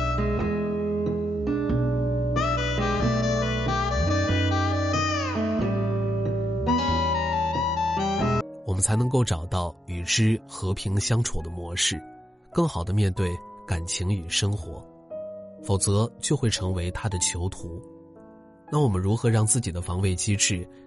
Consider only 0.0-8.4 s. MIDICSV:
0, 0, Header, 1, 4, 480
1, 0, Start_track
1, 0, Tempo, 650689
1, 298, Time_signature, 4, 2, 24, 8
1, 6202, End_track
2, 0, Start_track
2, 0, Title_t, "Harmonica"
2, 0, Program_c, 0, 22
2, 0, Note_on_c, 0, 76, 108
2, 108, Note_off_c, 0, 76, 0
2, 1746, Note_on_c, 0, 76, 109
2, 1893, Note_off_c, 0, 76, 0
2, 1897, Note_on_c, 0, 71, 88
2, 2053, Note_off_c, 0, 71, 0
2, 2067, Note_on_c, 0, 67, 84
2, 2225, Note_on_c, 0, 74, 89
2, 2236, Note_off_c, 0, 67, 0
2, 2375, Note_off_c, 0, 74, 0
2, 2379, Note_on_c, 0, 74, 105
2, 2532, Note_on_c, 0, 71, 87
2, 2543, Note_off_c, 0, 74, 0
2, 2690, Note_off_c, 0, 71, 0
2, 2713, Note_on_c, 0, 67, 94
2, 2861, Note_off_c, 0, 67, 0
2, 2881, Note_on_c, 0, 74, 86
2, 3020, Note_off_c, 0, 74, 0
2, 3025, Note_on_c, 0, 74, 95
2, 3166, Note_on_c, 0, 71, 94
2, 3177, Note_off_c, 0, 74, 0
2, 3322, Note_off_c, 0, 71, 0
2, 3327, Note_on_c, 0, 67, 90
2, 3493, Note_on_c, 0, 74, 79
2, 3504, Note_off_c, 0, 67, 0
2, 3636, Note_off_c, 0, 74, 0
2, 3640, Note_on_c, 0, 75, 107
2, 3936, Note_off_c, 0, 75, 0
2, 4931, Note_on_c, 0, 83, 104
2, 5245, Note_off_c, 0, 83, 0
2, 5270, Note_on_c, 0, 82, 85
2, 5413, Note_on_c, 0, 81, 82
2, 5424, Note_off_c, 0, 82, 0
2, 5551, Note_off_c, 0, 81, 0
2, 5556, Note_on_c, 0, 83, 94
2, 5722, Note_off_c, 0, 83, 0
2, 5730, Note_on_c, 0, 81, 88
2, 5890, Note_off_c, 0, 81, 0
2, 5895, Note_on_c, 0, 79, 92
2, 6069, Note_on_c, 0, 76, 86
2, 6080, Note_off_c, 0, 79, 0
2, 6202, Note_off_c, 0, 76, 0
2, 6202, End_track
3, 0, Start_track
3, 0, Title_t, "Steel-string acoustic guitar"
3, 0, Program_c, 1, 25
3, 0, Note_on_c, 1, 52, 61
3, 0, Note_on_c, 1, 56, 64
3, 0, Note_on_c, 1, 62, 56
3, 111, Note_off_c, 1, 56, 0
3, 132, Note_on_c, 1, 56, 59
3, 258, Note_off_c, 1, 52, 0
3, 269, Note_off_c, 1, 62, 0
3, 285, Note_off_c, 1, 56, 0
3, 287, Note_on_c, 1, 40, 76
3, 297, Note_on_c, 1, 56, 64
3, 736, Note_off_c, 1, 40, 0
3, 783, Note_on_c, 1, 52, 62
3, 1082, Note_on_c, 1, 62, 57
3, 1224, Note_off_c, 1, 52, 0
3, 1250, Note_on_c, 1, 47, 67
3, 1697, Note_off_c, 1, 47, 0
3, 1741, Note_on_c, 1, 52, 58
3, 2034, Note_off_c, 1, 56, 0
3, 2048, Note_on_c, 1, 56, 58
3, 2183, Note_off_c, 1, 52, 0
3, 2200, Note_off_c, 1, 62, 0
3, 2203, Note_off_c, 1, 56, 0
3, 2228, Note_on_c, 1, 47, 77
3, 2235, Note_on_c, 1, 57, 63
3, 2666, Note_off_c, 1, 47, 0
3, 2702, Note_on_c, 1, 51, 61
3, 3002, Note_on_c, 1, 63, 52
3, 3143, Note_off_c, 1, 51, 0
3, 3183, Note_on_c, 1, 42, 67
3, 3624, Note_off_c, 1, 42, 0
3, 3642, Note_on_c, 1, 51, 61
3, 3939, Note_off_c, 1, 57, 0
3, 3948, Note_on_c, 1, 57, 64
3, 4094, Note_off_c, 1, 51, 0
3, 4113, Note_off_c, 1, 57, 0
3, 4120, Note_off_c, 1, 63, 0
3, 4136, Note_on_c, 1, 45, 78
3, 4142, Note_on_c, 1, 55, 68
3, 4581, Note_off_c, 1, 45, 0
3, 4613, Note_on_c, 1, 52, 59
3, 4915, Note_on_c, 1, 59, 55
3, 5002, Note_off_c, 1, 59, 0
3, 5002, Note_on_c, 1, 61, 49
3, 5059, Note_off_c, 1, 52, 0
3, 5100, Note_on_c, 1, 40, 69
3, 5543, Note_off_c, 1, 40, 0
3, 5569, Note_on_c, 1, 52, 64
3, 5867, Note_off_c, 1, 55, 0
3, 5876, Note_on_c, 1, 55, 61
3, 6018, Note_off_c, 1, 52, 0
3, 6051, Note_on_c, 1, 40, 77
3, 6055, Note_off_c, 1, 55, 0
3, 6057, Note_off_c, 1, 61, 0
3, 6058, Note_on_c, 1, 56, 67
3, 6202, Note_off_c, 1, 40, 0
3, 6202, Note_off_c, 1, 56, 0
3, 6202, End_track
4, 0, Start_track
4, 0, Title_t, "Upright bass"
4, 0, Program_c, 2, 32
4, 0, Note_on_c, 2, 35, 94
4, 263, Note_off_c, 2, 35, 0
4, 295, Note_on_c, 2, 40, 89
4, 1064, Note_off_c, 2, 40, 0
4, 1064, Note_on_c, 2, 35, 78
4, 1241, Note_off_c, 2, 35, 0
4, 1249, Note_on_c, 2, 35, 90
4, 2184, Note_off_c, 2, 35, 0
4, 2212, Note_on_c, 2, 35, 90
4, 2975, Note_off_c, 2, 35, 0
4, 2975, Note_on_c, 2, 42, 80
4, 3157, Note_off_c, 2, 42, 0
4, 3164, Note_on_c, 2, 42, 93
4, 4102, Note_off_c, 2, 42, 0
4, 4122, Note_on_c, 2, 33, 86
4, 4897, Note_off_c, 2, 33, 0
4, 4897, Note_on_c, 2, 40, 84
4, 5069, Note_off_c, 2, 40, 0
4, 5073, Note_on_c, 2, 40, 92
4, 6017, Note_off_c, 2, 40, 0
4, 6042, Note_on_c, 2, 28, 94
4, 6202, Note_off_c, 2, 28, 0
4, 6202, End_track
0, 0, End_of_file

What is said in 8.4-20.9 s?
我们才能够找到与之和平相处的模式，更好的面对感情与生活。否则，就会成为他的囚徒。那我们如何让自己的防卫机制